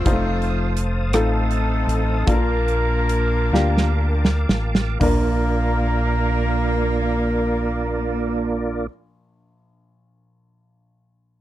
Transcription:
Already playing: F3 A3 C4 F4 C5
0.05 F1 G3 D#4 F4 C5 F5 A5 D#6, kick, closed hi-hat
0.12 A3
0.42 closed hi-hat
0.77 closed hi-hat
1.13 A1 A3 D#4 F4 A4, cross-stick, closed hi-hat
1.17 C4 D#4
1.51 closed hi-hat
1.87 A1, closed hi-hat
2.27 A#1 A#2 A#3 D4 F4 A4 A#4 F5 D6, kick, closed hi-hat
2.34 A#4
2.68 closed hi-hat
3.09 closed hi-hat
3.52 D2 A#3 D4 F4 G4, snare
3.77 snare
4.25 snare
4.49 A1, snare
4.75 snare
5.00 A#1 A#3 D4 F4 A#4 D5, kick, floor tom, open hi-hat

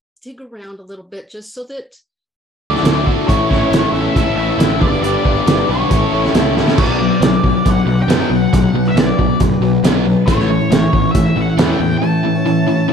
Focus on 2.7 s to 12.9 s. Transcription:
Already playing: D3 F#3 A3 D4 F#4 A4 D5
2.72 E4 F#4 A4, snare
2.83 D2 D3 F#3 A3 D4 E4 F#4 A4, snare, closed hi-hat
3.05 D3 F#3 A3 D4 E4 F#4 A4, kick
3.16 E4 F#4 A4
3.28 A1 A2 E3 A3 C#4 E4 A4 C#5, kick, closed hi-hat
3.49 A1 A2 E3 A3 C#4 E4 A4 C#5, kick, snare
3.61 A3 C#4 E4 C#5
3.70 A1 A2 E3 A3 C#4 A4, snare, closed hi-hat
3.74 E4 C#5
3.92 A1 A2 E3 A3 C#4 E4 A4 C#5 E5
4.15 A1 A2 E3 A3 C#4 E4 A4, kick, closed hi-hat
4.27 A3 C#4 E4 C#5
4.36 A1 A2 E3 A3 C#4 E4 A4 E5
4.40 C#5
4.48 A3 C#4 E4 C#5
4.58 A1 A2 E3 A3 C#4 E4 A4 C#5, snare, closed hi-hat
4.80 G1 G2 D3 G3 B3 D4 G4 D5, kick
4.84 B4
4.92 D4 G4 B4
5.01 G1 G2 D3 G3 B3 D4 G4 D5, closed hi-hat
5.06 B4
5.24 G1 G2 D3 G3 B3 D4 G4 B4, kick
5.36 D4 G4 B4
5.46 G1 G2 D3 G3 B3 D4 G4 B4, snare, closed hi-hat
5.68 B1 G2 D3 G3 B3 D4 G4 B4 C#5
5.89 A1 A2 E3 A3 C#4 E4 A4, kick, closed hi-hat
6.02 A3 C#4 E4 A4
6.12 A1 A2 E3 A3 C#4 E4 A4
6.24 A3 C#4 E4 A4, snare
6.34 C#2 A2 E3 A3 C#4 E4 A4, snare, closed hi-hat
6.56 A2 E3 A3 C#4 E4 A4, snare
6.67 A3 C#4 E4 A4, snare
6.78 B1 B2 F#3 B3 D4 F#4 B4 D5, kick, crash
7.00 B2 F#3
7.11 B3 D4 F#4 B4
7.21 B1 B2 F#3 B3 D4, snare, closed hi-hat
7.25 F#4 B4
7.43 B1 B2 F#3 B3 D4 F#4, kick
7.48 B4
7.55 D4 F#4 B4
7.59 B3
7.66 B1 B2 F#3 F#5, kick, closed hi-hat
7.76 B3 D4 F#4 B4
7.85 B1 B2 F#3 B3 D4 F#4
7.90 B4
7.97 B3 D4 F#4 B4
8.02 G5
8.07 F#2 B2 F#3 B3 D4 F#4 B4, snare, closed hi-hat
8.20 B3 D4 F#4 B4
8.30 B1 B2 F#3 B3 D4 F#4 B4
8.35 F#5
8.53 B1 B2 F#3 B3 D4 F#4 B4, kick, closed hi-hat
8.73 B1 B2 F#3
8.85 B3 D4 F#4 B4 E5
8.95 B1 B2 F#3 B3 D4 F#4, snare, closed hi-hat
8.99 B4 D5
9.18 B1 B2 F#3 B3 D4 F#4 B4, kick
9.28 B3 D4 F#4 B4
9.40 F#1 B2 F#3, kick, closed hi-hat
9.51 B3 D4 F#4 B4
9.61 B1 B2 F#3 B3 D4 F#4 B4
9.73 B3 D4 F#4 B4
9.83 B1 B2 F#3 B3 D4 F#4 B4, snare, closed hi-hat
9.96 B3 D4 F#4 B4
10.05 B2 F#3 B3 D4 F#4
10.10 B4
10.26 A1 A2 E3 A3 C#4 E4 C#5, kick, closed hi-hat
10.40 snare
10.49 A2 E3
10.61 A3 C#4 E4 C#5
10.70 A1 A2 E3 A3 C#4 E4 C#5, snare, closed hi-hat
10.92 A1 A2 E3 A3 C#4 E4 C#5, kick
11.11 A1 E5, kick, closed hi-hat
11.15 A2 E3
11.25 A3 C#4 E4 C#5
11.36 A1 A2 E3 A3 C#4 E4 C#5
11.42 F#5
11.48 A3 C#4 E4 C#5
11.57 E2 A2 E3 A3 C#4 C#5, snare, closed hi-hat
11.69 A3 C#4 E4 C#5 G5
11.80 E2 A2 E3 A3 C#4 E4 C#5
11.98 A5
12.02 A2 E3 A3 C#4 E4 C#5
12.25 A2 E3
12.35 A3 C#4 E4 C#5
12.45 A2 E3 A3 C#4 E4 C#5
12.66 A2 E3 A3 C#4 E4 C#5
12.75 A3 C#4 E4 C#5
12.89 A2 E3

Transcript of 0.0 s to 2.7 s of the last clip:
dig around a little bit just so that